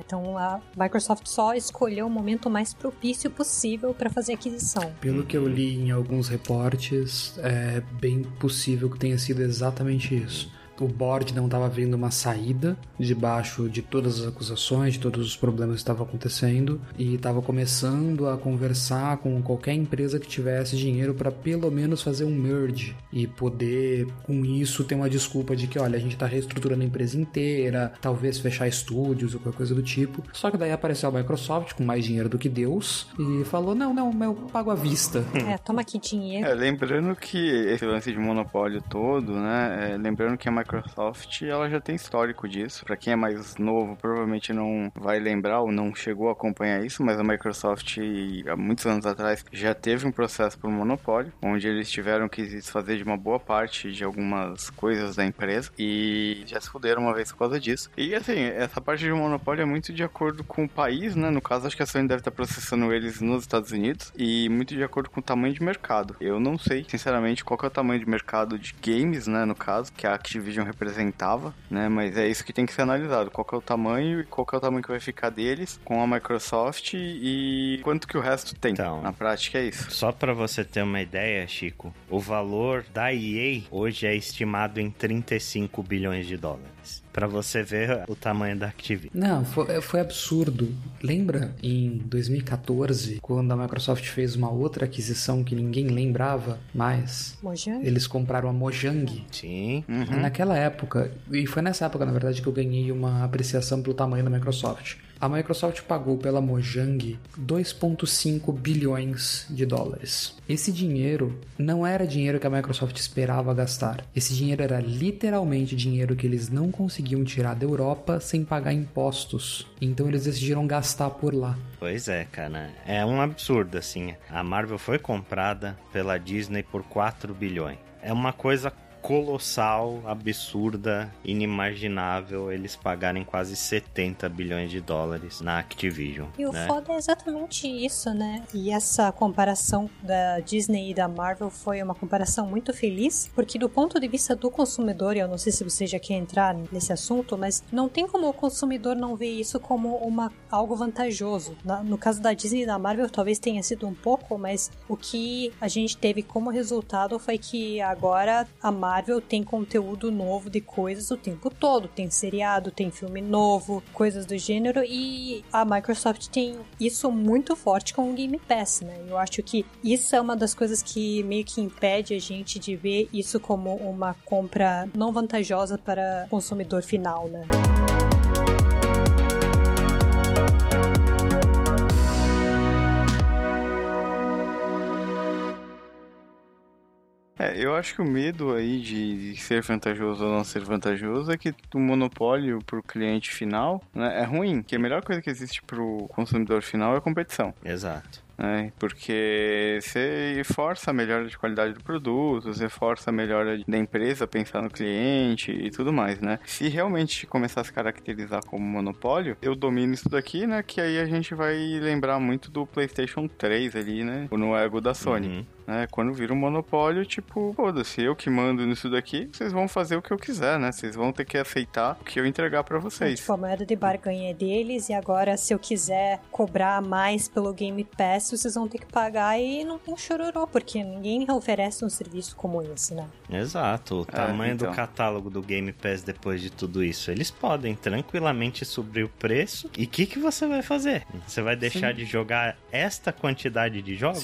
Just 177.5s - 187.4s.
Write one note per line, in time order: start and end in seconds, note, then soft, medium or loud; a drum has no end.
177.50 177.64 G#2 medium
177.50 177.86 G#2 medium
177.50 177.64 G#3 medium
177.50 177.85 G#3 medium
177.50 177.64 B3 medium
177.50 177.85 B3 medium
177.50 177.65 D#4 medium
177.50 177.85 D#4 medium
177.50 178.08 G#4 medium
177.50 177.65 B4 medium
177.50 178.08 B4 medium
177.50 177.85 B4 medium
177.50 181.86 C#5 medium
177.50 177.85 C#5 medium
177.50 178.08 B5 medium
177.50 closed hi-hat soft
177.64 178.08 G#2 medium
177.64 178.09 G#3 medium
177.64 178.09 B3 medium
177.64 178.09 D#4 medium
177.64 178.09 B4 medium
177.64 kick loud
177.64 closed hi-hat medium
177.76 closed hi-hat soft
177.88 178.09 G#1 medium
177.88 178.02 G#3 medium
177.88 178.02 B3 medium
177.88 178.02 D#4 medium
177.88 178.02 B4 medium
177.88 178.02 F#5 medium
177.88 closed hi-hat medium
178.00 closed hi-hat soft
178.10 178.79 F#3 medium
178.10 178.44 F#3 medium
178.10 178.79 A#3 medium
178.10 178.44 A#3 medium
178.10 178.44 C#4 medium
178.10 178.80 C#4 medium
178.10 178.44 A#4 medium
178.10 181.86 A#4 medium
178.10 178.80 A#4 medium
178.10 178.44 C#5 medium
178.10 181.86 F#5 medium
178.10 181.86 C#6 medium
178.10 kick loud
178.10 closed hi-hat medium
178.23 closed hi-hat soft
178.35 closed hi-hat medium
178.47 178.80 F#1 loud
178.47 178.80 F#3 medium
178.47 178.80 A#3 medium
178.47 178.80 C#4 medium
178.47 178.80 A#4 medium
178.47 178.80 D#5 medium
178.47 closed hi-hat soft
178.59 kick loud
178.59 closed hi-hat medium
178.71 closed hi-hat soft
178.81 179.16 F#1 medium
178.81 179.50 F#3 medium
178.81 178.96 F#3 medium
178.81 179.50 A#3 medium
178.81 178.96 A#3 medium
178.81 178.96 C#4 medium
178.81 179.51 C#4 medium
178.81 178.96 A#4 medium
178.81 179.51 A#4 loud
178.81 178.96 C#5 loud
178.81 closed hi-hat medium
178.94 closed hi-hat soft
179.06 kick loud
179.06 closed hi-hat medium
179.18 179.39 F#1 medium
179.18 179.39 F#3 medium
179.18 179.39 A#3 medium
179.18 179.39 C#4 medium
179.18 179.39 A#4 medium
179.18 179.39 C#5 medium
179.18 closed hi-hat soft
179.30 closed hi-hat medium
179.41 179.75 F#1 medium
179.41 179.74 F#3 medium
179.41 179.74 A#3 medium
179.41 179.74 C#4 medium
179.41 179.74 A#4 medium
179.41 179.74 C#5 medium
179.41 closed hi-hat soft
179.53 179.97 F#3 medium
179.53 179.98 A#3 medium
179.53 179.98 C#4 medium
179.53 179.98 A#4 medium
179.53 kick loud
179.53 closed hi-hat medium
179.65 closed hi-hat soft
179.77 179.98 F#1 medium
179.77 179.91 F#3 medium
179.77 179.91 A#3 medium
179.77 179.91 C#4 medium
179.77 179.91 A#4 medium
179.77 179.91 D#5 medium
179.77 closed hi-hat medium
179.89 closed hi-hat soft
180.00 180.68 F#3 medium
180.00 180.33 F#3 medium
180.00 180.68 A#3 medium
180.00 180.33 A#3 medium
180.00 180.33 C#4 medium
180.00 180.69 C#4 medium
180.00 180.33 A#4 medium
180.00 180.69 A#4 medium
180.00 180.33 C#5 medium
180.00 kick loud
180.00 closed hi-hat medium
180.12 closed hi-hat soft
180.24 closed hi-hat medium
180.36 180.69 F#1 medium
180.36 180.69 F#3 medium
180.36 180.69 A#3 medium
180.36 180.69 C#4 medium
180.36 180.69 A#4 medium
180.36 180.69 D#5 medium
180.36 closed hi-hat soft
180.48 kick loud
180.48 closed hi-hat medium
180.60 closed hi-hat soft
180.70 181.05 F#1 medium
180.70 181.39 F#3 medium
180.70 180.85 F#3 medium
180.70 181.39 A#3 medium
180.70 180.85 A#3 medium
180.70 180.85 C#4 medium
180.70 181.40 C#4 medium
180.70 180.85 A#4 medium
180.70 181.40 A#4 loud
180.70 180.85 C#5 loud
180.70 closed hi-hat medium
180.83 closed hi-hat soft
180.95 kick loud
180.95 closed hi-hat medium
181.07 181.28 F#1 medium
181.07 181.28 F#3 medium
181.07 181.28 A#3 medium
181.07 181.28 C#4 medium
181.07 181.28 A#4 medium
181.07 181.28 C#5 medium
181.07 closed hi-hat soft
181.19 closed hi-hat medium
181.31 181.64 F#1 medium
181.31 181.63 F#3 medium
181.31 181.63 A#3 medium
181.31 181.63 C#4 medium
181.31 181.63 A#4 medium
181.31 181.63 C#5 medium
181.31 closed hi-hat soft
181.42 181.86 F#3 medium
181.42 181.87 A#3 medium
181.42 181.87 C#4 medium
181.42 181.87 A#4 medium
181.42 kick loud
181.42 closed hi-hat medium
181.54 closed hi-hat soft
181.66 181.87 F#1 medium
181.66 181.80 F#3 medium
181.66 181.80 A#3 medium
181.66 181.80 C#4 medium
181.66 181.80 A#4 medium
181.66 181.80 D#5 medium
181.66 closed hi-hat medium
181.78 closed hi-hat soft
181.88 183.27 B1 loud
181.88 185.48 F#3 medium
181.88 185.50 F#3 medium
181.88 185.49 B3 medium
181.88 185.50 B3 medium
181.88 185.50 D#4 medium
181.88 185.51 D#4 medium
181.88 185.50 F#4 medium
181.88 185.50 B4 medium
181.88 185.52 B4 medium
181.88 185.50 D#5 medium
181.88 185.50 F#5 medium
181.88 kick loud
181.88 crash medium
181.88 impact medium
183.08 snare medium
183.20 kick medium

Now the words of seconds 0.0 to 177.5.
Então a Microsoft só escolheu o momento mais propício possível para fazer aquisição. Pelo que eu li em alguns reportes, é bem possível que tenha sido exatamente isso o board não estava vendo uma saída debaixo de todas as acusações, de todos os problemas que estavam acontecendo e estava começando a conversar com qualquer empresa que tivesse dinheiro para pelo menos fazer um merge e poder com isso ter uma desculpa de que olha a gente está reestruturando a empresa inteira, talvez fechar estúdios ou qualquer coisa do tipo. Só que daí apareceu a Microsoft com mais dinheiro do que Deus e falou não não eu pago à vista. É toma aqui dinheiro. É, lembrando que esse lance de monopólio todo, né? É, lembrando que a Microsoft, ela já tem histórico disso. Para quem é mais novo, provavelmente não vai lembrar ou não chegou a acompanhar isso, mas a Microsoft, há muitos anos atrás, já teve um processo por monopólio, onde eles tiveram que desfazer de uma boa parte de algumas coisas da empresa e já se fuderam uma vez por causa disso. E assim, essa parte de monopólio é muito de acordo com o país, né? No caso, acho que a Sony deve estar processando eles nos Estados Unidos e muito de acordo com o tamanho de mercado. Eu não sei, sinceramente, qual é o tamanho de mercado de games, né? No caso, que a Activision Activision representava, né? Mas é isso que tem que ser analisado. Qual é o tamanho e qual é o tamanho que vai ficar deles com a Microsoft e quanto que o resto tem. Então, na prática é isso. Só para você ter uma ideia, Chico, o valor da EA hoje é estimado em 35 bilhões de dólares para você ver o tamanho da Activision. Não, foi, foi absurdo. Lembra em 2014, quando a Microsoft fez uma outra aquisição que ninguém lembrava mais? Mojang? Eles compraram a Mojang. Sim. Uhum. Naquela época, e foi nessa época, na verdade, que eu ganhei uma apreciação pelo tamanho da Microsoft. A Microsoft pagou pela Mojang 2,5 bilhões de dólares. Esse dinheiro não era dinheiro que a Microsoft esperava gastar. Esse dinheiro era literalmente dinheiro que eles não conseguiam tirar da Europa sem pagar impostos. Então eles decidiram gastar por lá. Pois é, cara. É um absurdo, assim. A Marvel foi comprada pela Disney por 4 bilhões. É uma coisa colossal, absurda, inimaginável eles pagarem quase 70 bilhões de dólares na Activision. E o né? foda é exatamente isso, né? E essa comparação da Disney e da Marvel foi uma comparação muito feliz, porque do ponto de vista do consumidor, e eu não sei se você já quer entrar nesse assunto, mas não tem como o consumidor não ver isso como uma, algo vantajoso. no caso da Disney e da Marvel, talvez tenha sido um pouco, mas o que a gente teve como resultado foi que agora a Marvel Marvel tem conteúdo novo de coisas o tempo todo. Tem seriado, tem filme novo, coisas do gênero. E a Microsoft tem isso muito forte com o Game Pass, né? Eu acho que isso é uma das coisas que meio que impede a gente de ver isso como uma compra não vantajosa para o consumidor final, né?